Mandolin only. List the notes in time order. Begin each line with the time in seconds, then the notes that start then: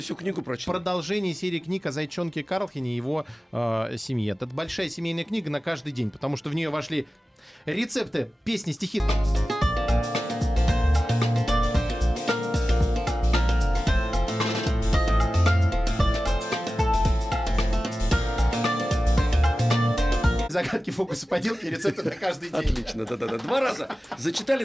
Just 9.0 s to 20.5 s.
9.61 D5
10.69 C5
11.48 D5
11.75 C5
12.28 A#4
13.34 A#4
13.88 C5
14.41 C5
14.94 D#5
15.47 F5
16.00 D5
16.27 C5
16.79 A4
18.12 A#4
18.65 D5
19.17 C5
19.44 C5
19.70 D5
19.98 C5
20.24 A#4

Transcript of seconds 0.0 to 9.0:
всю книгу продолжение серии книг о зайчонке Карлхине и его э, семье. Это большая семейная книга на каждый день, потому что в нее вошли рецепты, песни, стихи,